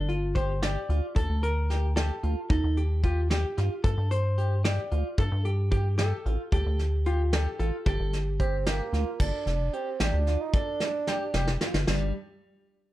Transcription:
Already playing: analog synth bass G1, clean electric guitar A4
0.09 hollow-body jazz guitar F4, closed hi-hat
0.35 clean electric guitar G4, hollow-body jazz guitar C5, kick, closed hi-hat
0.63 clean electric guitar G4, hollow-body jazz guitar D5, snare, closed hi-hat
0.89 analog synth bass D2, clean electric guitar F4, closed hi-hat
1.16 analog synth bass D2, hollow-body jazz guitar A4, clean electric guitar A4, kick, closed hi-hat
1.29 analog synth bass D2
1.43 hollow-body jazz guitar A#4, closed hi-hat
1.70 clean electric guitar G4, snare, closed hi-hat
1.96 clean electric guitar G4, hollow-body jazz guitar A4, snare, closed hi-hat
2.23 analog synth bass D2, clean electric guitar F4, closed hi-hat
2.50 analog synth bass D#2, hollow-body jazz guitar D#4, clean electric guitar A4, kick, closed hi-hat
2.64 analog synth bass D#2
2.77 hollow-body jazz guitar G4, closed hi-hat
3.04 hollow-body jazz guitar F4, clean electric guitar G4, kick, closed hi-hat
3.30 hollow-body jazz guitar G4, clean electric guitar G4, snare, closed hi-hat
3.57 analog synth bass G2, clean electric guitar F4, snare, closed hi-hat
3.84 analog synth bass G2, hollow-body jazz guitar A4, clean electric guitar A4, kick, closed hi-hat
3.98 analog synth bass G2
4.11 hollow-body jazz guitar C5, closed hi-hat
4.38 clean electric guitar G4, closed hi-hat
4.64 clean electric guitar G4, hollow-body jazz guitar D5, snare, closed hi-hat
4.91 analog synth bass D2, clean electric guitar F4, closed hi-hat
5.18 analog synth bass G2, clean electric guitar A4, hollow-body jazz guitar A4, kick, closed hi-hat
5.32 analog synth bass G2
5.45 hollow-body jazz guitar G4, closed hi-hat
5.71 hollow-body jazz guitar G4, clean electric guitar G4, kick, closed hi-hat
5.98 clean electric guitar G4, hollow-body jazz guitar A4, snare, closed hi-hat
6.26 analog synth bass A1, clean electric guitar F4, closed hi-hat
6.52 analog synth bass D2, hollow-body jazz guitar G4, clean electric guitar A4, kick, closed hi-hat
6.66 analog synth bass D2
6.79 snare, closed hi-hat
7.06 hollow-body jazz guitar F4, clean electric guitar G4, closed hi-hat
7.33 clean electric guitar G4, hollow-body jazz guitar A4, snare, closed hi-hat
7.59 analog synth bass A1, clean electric guitar F4, hollow-body jazz guitar A4, closed hi-hat
7.86 analog synth bass G1, hollow-body jazz guitar G4, clean electric guitar A4, kick, closed hi-hat
8.00 analog synth bass G1
8.13 snare, closed hi-hat
8.40 bassoon C4, clean electric guitar G4, kick, closed hi-hat
8.67 bassoon A#3, clean electric guitar G4, snare, closed hi-hat
8.93 analog synth bass D2, clean electric guitar F4, snare, closed hi-hat
9.20 analog synth bass G1, bassoon D4, clean electric guitar A4, kick, crash
9.46 analog synth bass F1, snare, closed hi-hat
9.73 bassoon C4, clean electric guitar G4, closed hi-hat
10.00 analog synth bass A1, bassoon D4, clean electric guitar G4, snare, closed hi-hat
10.13 analog synth bass D2
10.27 clean electric guitar F4, snare, closed hi-hat
10.41 bassoon D#4
10.53 bassoon D4, clean electric guitar A4, kick, closed hi-hat
10.80 snare
11.07 clean electric guitar G4, snare
11.34 analog synth bass F1, clean electric guitar G4, snare
11.47 snare
11.61 clean electric guitar F4, snare
11.74 analog synth bass G1, snare
11.87 analog synth bass G1, clean electric guitar G3, bassoon D4, snare, crash

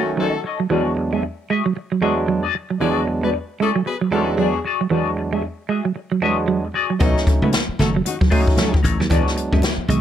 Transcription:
Already playing: tine electric piano D#3 F#3 A3 C#4, horn section F#3 C#4 D#4 F#4
0.08 muted clean electric guitar stroke
0.17 clean electric guitar F#3 A4 C#5 D#5, horn section A3 D#4 F#4 A4
0.34 muted clean electric guitar stroke
0.44 clean electric guitar A4 C#5 D#5, muted clean electric guitar stroke
0.60 clean electric guitar F#3, muted clean electric guitar stroke
0.70 tine electric piano E2 F#3 G#3 B3 D4, clean electric guitar E3 F#4 G#4 D5
0.88 muted clean electric guitar stroke
0.98 muted clean electric guitar stroke
1.13 clean electric guitar G#3 F#4 G#4 E5
1.23 muted clean electric guitar stroke
1.50 clean electric guitar G#3 F#4 G#4 E5
1.65 clean electric guitar F#3, muted clean electric guitar stroke
1.75 muted clean electric guitar stroke
1.92 clean electric guitar F#3, muted clean electric guitar stroke
2.02 tine electric piano E2 F#3 G#3 B3 D4, clean electric guitar G#3 F#4 G#4 E5
2.18 muted clean electric guitar stroke
2.28 clean electric guitar F#3, muted clean electric guitar stroke
2.43 clean electric guitar F#4 G#4 D5
2.54 muted clean electric guitar stroke
2.70 clean electric guitar F#3, muted clean electric guitar stroke
2.79 tine electric piano E2 F#3 G#3 B3 D4, clean electric guitar E3 F#4 G#4 D5, horn section D4 G#4 B4 D5
2.97 muted clean electric guitar stroke
3.08 muted clean electric guitar stroke
3.22 clean electric guitar G#3 F#4 G#4 D5, horn section B3 F#4 G#4 B4
3.35 muted clean electric guitar stroke
3.60 clean electric guitar G#3 F#4 G#4 D5, horn section A3 C#4 E4 A4
3.76 clean electric guitar F#3, muted clean electric guitar stroke
3.86 horn section B3 F#4 G#4 B4, muted clean electric guitar stroke
4.01 clean electric guitar F#3, muted clean electric guitar stroke
4.11 tine electric piano E2 F#3 G#3 B3 D4, clean electric guitar G#3 F#4, horn section A3 C#4 E4 A4
4.15 clean electric guitar G#4 D5
4.31 muted clean electric guitar stroke
4.37 clean electric guitar F#3 F#4, horn section G#3 B3 D4 G#4
4.42 clean electric guitar G#4 D5
4.56 muted clean electric guitar stroke
4.65 clean electric guitar F#4 G#4 D5, muted clean electric guitar stroke
4.81 clean electric guitar F#3, muted clean electric guitar stroke
4.90 tine electric piano E2 F#3 G#3 B3 D4, clean electric guitar E3 F#4 G#4 D5
5.07 muted clean electric guitar stroke
5.18 muted clean electric guitar stroke
5.33 clean electric guitar G#3 F#4 G#4 E5
5.43 muted clean electric guitar stroke
5.69 clean electric guitar G#3 F#4 G#4 E5
5.85 clean electric guitar F#3, muted clean electric guitar stroke
5.96 muted clean electric guitar stroke
6.12 clean electric guitar F#3, muted clean electric guitar stroke
6.21 tine electric piano E2 F#3 G3 B3 D4, clean electric guitar G#3 F#4 G#4 E5
6.28 tine electric piano G#3
6.39 muted clean electric guitar stroke
6.48 clean electric guitar F#3, muted clean electric guitar stroke
6.65 muted clean electric guitar stroke
6.74 clean electric guitar F#4 G#4 D5, muted clean electric guitar stroke
6.90 clean electric guitar F#3, muted clean electric guitar stroke
6.99 slap bass B1, tine electric piano F#3 A3 C#4 D#4, clean electric guitar B3 D#4 A4 C#5, horn section D#4 F#4 A4 D#5, kick, closed hi-hat, muted conga
7.16 muted clean electric guitar stroke, snare
7.27 muted clean electric guitar stroke, kick, closed hi-hat
7.42 slap bass C#2, clean electric guitar A3 D#4 A4 C#5, horn section B3 D#4 F#4 B4
7.52 muted clean electric guitar stroke, snare, closed hi-hat, high conga
7.69 muted slap bass stroke
7.79 slap bass F#1, horn section A3 D#4 F#4 A4, clean electric guitar A3 D#4 A4 C#5, snare, closed hi-hat, low conga
7.95 clean electric guitar F#3, muted clean electric guitar stroke
8.05 horn section F#3 C#4 D#4 F#4, muted clean electric guitar stroke, closed hi-hat, muted conga
8.21 clean electric guitar F#3, muted clean electric guitar stroke, kick
8.30 tine electric piano F#3 A3 C#4 D#4, horn section F#3 C#4 D#4 F#4, clean electric guitar A3 D#4 A4 C#5, kick, open hi-hat, muted conga
8.46 muted clean electric guitar stroke, kick
8.56 clean electric guitar F#3 D#4 A4 C#5, horn section A3 D#4 F#4 A4, snare, closed hi-hat, high conga
8.72 muted clean electric guitar stroke, kick, high conga
8.83 slap bass A1, clean electric guitar D#4 A4 C#5, muted clean electric guitar stroke, closed hi-hat, high conga
8.99 slap bass D#2, clean electric guitar F#3, muted clean electric guitar stroke, snare
9.10 slap bass E2, clean electric guitar E3 F#4 G#4 D5, tine electric piano F#3 G#3 B3 D4, kick, closed hi-hat, muted conga
9.26 muted clean electric guitar stroke, snare
9.36 muted clean electric guitar stroke, closed hi-hat, muted conga
9.52 slap bass F#2, clean electric guitar G#3 F#4 G#4 E5, kick
9.62 muted clean electric guitar stroke, snare, closed hi-hat, high conga
9.78 muted slap bass stroke
9.88 slap bass B1, clean electric guitar G#3 F#4 G#4 E5, closed hi-hat, low conga

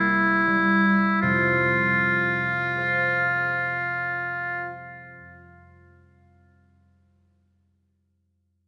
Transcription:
Already playing: harp C2 G3 A#3, oboe E4
0.09 harp E4
0.47 harp G3
0.85 harp E4
1.21 harp F2 C3, oboe F4
2.76 harp G#4 C5
2.80 harp F5

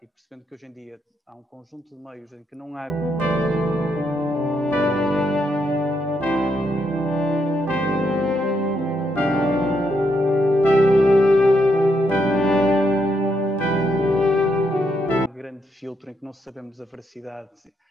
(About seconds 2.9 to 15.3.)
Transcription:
Already playing: euphonium E3
3.01 french horn B3
3.18 bass trombone F#1, french horn A3, trumpet C5 D5
3.96 euphonium D3, french horn D4
4.35 euphonium C3
4.71 bass trombone G1, euphonium B2, trumpet B4 D5
5.09 euphonium D3
6.20 bass trombone C2, euphonium C3, french horn E4, trumpet G4 C5
6.58 euphonium E3
6.94 french horn D4
7.67 bass trombone G1, french horn C4, trumpet G4 C5
8.42 euphonium G3
8.78 euphonium E3, french horn C4
9.15 bass trombone B1, euphonium D3, french horn D4, trumpet G4 F5
9.53 euphonium F3
9.91 euphonium D3, french horn G4
10.64 bass trombone C2, euphonium E3, trumpet G4 E5
11.01 euphonium D3
11.37 euphonium C3
11.73 euphonium E3
12.08 bass trombone B1, euphonium G3, french horn D4, trumpet B4 G5
13.59 bass trombone B1, euphonium E3, french horn G4, trumpet B4 G5
13.99 euphonium D3
14.36 euphonium E3
14.71 euphonium D3, french horn F#4
15.08 bass trombone C2, euphonium C3, french horn E4, trumpet A4 E5

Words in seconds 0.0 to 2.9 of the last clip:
E percebendo que hoje em dia há um conjunto de meios em que não há